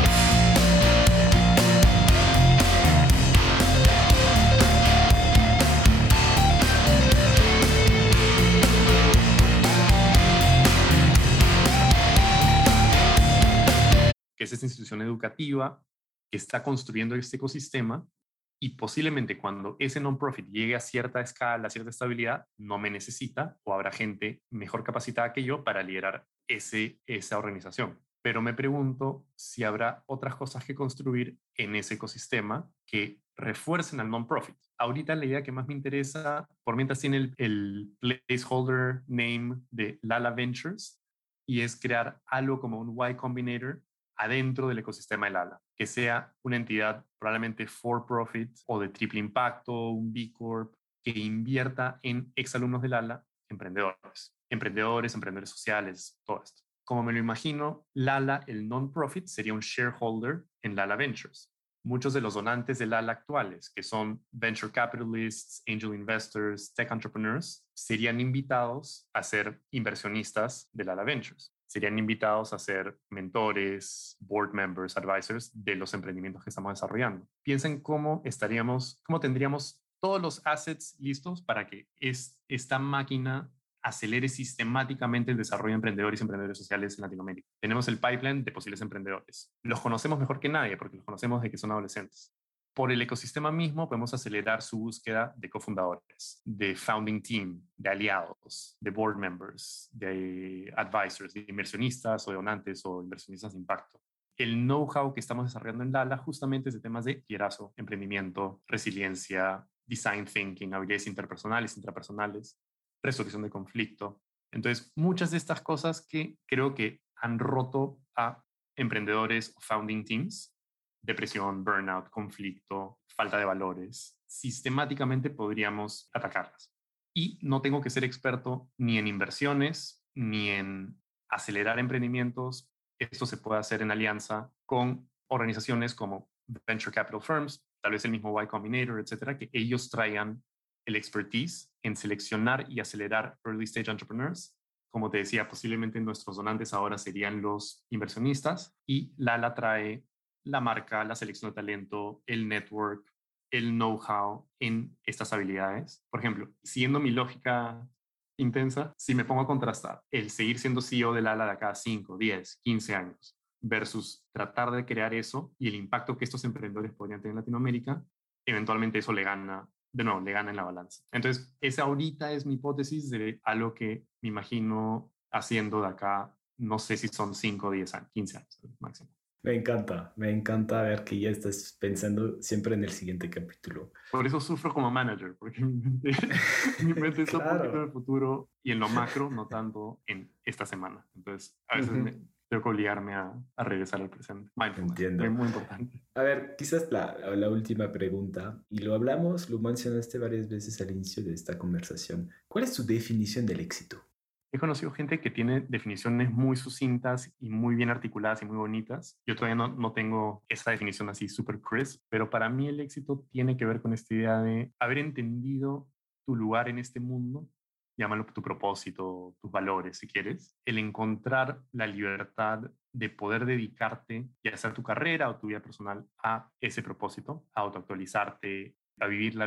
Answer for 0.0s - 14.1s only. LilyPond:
<<
  \new Staff \with { instrumentName = "Lead electric guitar" } { \time 4/4 \key d \minor \tempo 4 = 119 f''4 d''4. f''8 d''8 f''8 | f''2 r4 f''16 c''16 f''16 f''16 | c''16 f''16 f''16 c''16 f''8 f''2 r8 | a''8 g''16 f''16 g''16 f''16 d''16 c''16 d''16 c''16 a'8 a'4~ |
a'2 r4 <f'' a''>8 <d'' g''>8 | f''4 r2 g''8 f''8 | g''4. f''4. f''8 d''8 | }
  \new Staff \with { instrumentName = "Distorted electric guitar" } { \time 4/4 \key d \minor r1 | r1 | r1 | r1 |
<bes, f bes d' f' bes'>2.~ <bes, f bes d' f' bes'>8 <bes, f bes d' f' bes'>8 | <f, c f bes c' f'>2.~ <f, c f bes c' f'>8 <d, a, d a f'>8~ | <d, a, d a f'>2. <d, a, d a f'>8 <d, a, d a f'>8 | }
  \new Staff \with { instrumentName = "Distorted electric guitar" } { \clef bass \time 4/4 \key d \minor <bes, f bes>8 <bes, f>8 <bes, f>8 <bes, f bes>8 <bes, f>8 <bes, f>8 <bes, f>8 <bes, f>8 | <f, c f>8 <f, c>8 <f, c f>8 <f, c>8 <f, c>8 <f, c f>8 <f, c>8 <d, a, d>8 | <d, a, d>8 <d, a,>8 <d, a,>8 <d, a, d>8 <d, a,>8 <d, a,>8 <d, a,>8 <d, a,>8 | <d, a, d>8 <d, a,>8 <d, a, d>8 <d, a,>8 <d, a,>8 <d, a, d>8 <d, a,>8 <d, a,>8 |
<bes, f bes>8 <bes, f>8 <bes, f>8 <bes, f bes>8 <bes, f>8 <bes, f>8 <bes, f>8 <bes, f>8 | <f, c f>8 <f, c>8 <f, c f>8 <f, c>8 <f, c>8 <f, c f>8 <f, c>8 <d, a, d>8 | <d, a, d>8 <d, a,>8 <d, a,>8 <d, a, d>8 <d, a,>8 <d, a,>8 <d, a,>8 <d, a,>8 | }
  \new Staff \with { instrumentName = "Distorted electric guitar" } { \clef bass \time 4/4 \key d \minor <bes, f bes>8 <bes, f>8 <bes, f>8 <bes, f bes>8 <bes, f>8 <bes, f>8 <bes, f>8 <bes, f>8 | <f, c f>8 <f, c>8 <f, c f>8 <f, c>8 <f, c>8 <f, c f>8 <f, c>8 <d, a, d>8 | <d, a, d>8 <d, a,>8 <d, a,>8 <d, a, d>8 <d, a,>8 <d, a,>8 <d, a,>8 <d, a,>8 | <d, a, d>8 <d, a,>8 <d, a, d>8 <d, a,>8 <d, a,>8 <d, a, d>8 <d, a,>8 <d, a,>8 |
<bes, f bes>8 <bes, f>8 <bes, f>8 <bes, f bes>8 <bes, f>8 <bes, f>8 <bes, f>8 <bes, f>8 | <f, c f>8 <f, c>8 <f, c f>8 <f, c>8 <f, c>8 <f, c f>8 <f, c>8 <d, a, d>8 | <d, a, d>8 <d, a,>8 <d, a,>8 <d, a, d>8 <d, a,>8 <d, a,>8 <d, a,>8 <d, a,>8 | }
  \new Staff \with { instrumentName = "Picked electric bass" } { \clef bass \time 4/4 \key d \minor bes,,8 bes,,8 bes,,8 bes,,8 bes,,8 bes,,8 bes,8 g,,8 | f,,8 f,,8 f,,8 ees,8 ees,,8 f,,8 f,,8 d,,8 | d,,8 d,,8 d,,8 d,,8 d,,8 d,,8 d,8 d,,8 | d,,8 d,,8 d,,8 c,8 c,8 d,,8 d,,8 a,,8 |
bes,,8 bes,,8 bes,,8 bes,,8 bes,,8 bes,,8 bes,8 bes,,8 | f,,8 f,,8 f,,8 ees,8 ees,,8 f,,8 c,8 d,,8 | d,,8 d,,8 d,,8 d,,8 d,,8 d,,8 d,8 d,,8 | }
  \new DrumStaff \with { instrumentName = "Drums" } \drummode { \time 4/4 <cymc bd>8 cymc8 <cymc sn>8 cymc8 <cymc bd>8 <cymc bd>8 <cymc sn>8 <cymc bd>8 | <cymc bd>8 cymc8 <cymc sn>8 cymc8 <cymc bd>8 <cymc bd>8 <cymc sn>8 <cymc bd>8 | <cymc bd>8 cymc8 <cymc sn>8 cymc8 <cymc bd>8 <cymc bd>8 <cymc sn>8 <cymc bd>8 | <cymc bd>8 cymc8 <cymc sn>8 cymc8 <cymc bd>8 <cymc bd>8 <cymc sn>8 <cymc bd>8 |
<cymc bd>8 cymc8 <cymc sn>8 cymc8 <cymc bd>8 <cymc bd>8 <cymc sn>8 <cymc bd>8 | <cymc bd>8 cymc8 <cymc sn>8 cymc8 <cymc bd>8 <cymc bd>8 <cymc sn>8 <cymc bd>8 | <cymc bd>8 cymc8 <cymc sn>8 cymc8 <cymc bd>8 <cymc bd>8 <cymc sn>8 <cymc bd>8 | }
>>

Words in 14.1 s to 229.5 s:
que es esta institución educativa que está construyendo este ecosistema, y posiblemente cuando ese non-profit llegue a cierta escala, a cierta estabilidad, no me necesita o habrá gente mejor capacitada que yo para liderar ese, esa organización pero me pregunto si habrá otras cosas que construir en ese ecosistema que refuercen al non-profit. Ahorita la idea que más me interesa, por mientras tiene el, el, placeholder name de Lala Ventures, y es crear algo como un Y Combinator adentro del ecosistema de Lala, que sea una entidad probablemente for profit o de triple impacto, un B Corp, que invierta en exalumnos de Lala, emprendedores, emprendedores, emprendedores sociales, todo esto como me lo imagino, Lala, el non-profit, sería un shareholder en Lala Ventures. Muchos de los donantes de Lala actuales, que son venture capitalists, angel investors, tech entrepreneurs, serían invitados a ser inversionistas de Lala Ventures. Serían invitados a ser mentores, board members, advisors de los emprendimientos que estamos desarrollando. Piensen cómo estaríamos, cómo tendríamos todos los assets listos para que es, esta máquina acelere sistemáticamente el desarrollo de emprendedores y emprendedores sociales en Latinoamérica. Tenemos el pipeline de posibles emprendedores. Los conocemos mejor que nadie porque los conocemos de que son adolescentes. Por el ecosistema mismo podemos acelerar su búsqueda de cofundadores, de founding team, de aliados, de board members, de advisors, de inversionistas o donantes o inversionistas de impacto el know-how que estamos desarrollando en Lala justamente es de temas de liderazgo, emprendimiento, resiliencia, design thinking, habilidades interpersonales, intrapersonales, resolución de conflicto. Entonces, muchas de estas cosas que creo que han roto a emprendedores o founding teams, depresión, burnout, conflicto, falta de valores, sistemáticamente podríamos atacarlas. Y no tengo que ser experto ni en inversiones, ni en acelerar emprendimientos. Esto se puede hacer en alianza con organizaciones como venture capital firms, tal vez el mismo Y Combinator, etcétera, que ellos traigan el expertise en seleccionar y acelerar early stage entrepreneurs. Como te decía, posiblemente nuestros donantes ahora serían los inversionistas y Lala trae la marca, la selección de talento, el network, el know-how en estas habilidades. Por ejemplo, siguiendo mi lógica intensa, si me pongo a contrastar el seguir siendo CEO de Lala de acá 5, 10, 15 años versus tratar de crear eso y el impacto que estos emprendedores podrían tener en Latinoamérica, eventualmente eso le gana de nuevo, le gana en la balanza. Entonces, esa ahorita es mi hipótesis de algo que me imagino haciendo de acá, no sé si son 5, 10 años, 15 años máximo. Me encanta, me encanta ver que ya estás pensando siempre en el siguiente capítulo. Por eso sufro como manager, porque mi mente, mi mente está en el futuro y en lo macro, no tanto en esta semana. Entonces, a veces me, tengo que obligarme a, a regresar al presente. Entiendo. Es muy importante. A ver, quizás la, la última pregunta, y lo hablamos, lo mencionaste varias veces al inicio de esta conversación. ¿Cuál es tu definición del éxito? He conocido gente que tiene definiciones muy sucintas y muy bien articuladas y muy bonitas. Yo todavía no, no tengo esa definición así súper crisp, pero para mí el éxito tiene que ver con esta idea de haber entendido tu lugar en este mundo, llámalo tu propósito, tus valores, si quieres, el encontrar la libertad de poder dedicarte, ya sea tu carrera o tu vida personal, a ese propósito, a autoactualizarte, a vivir la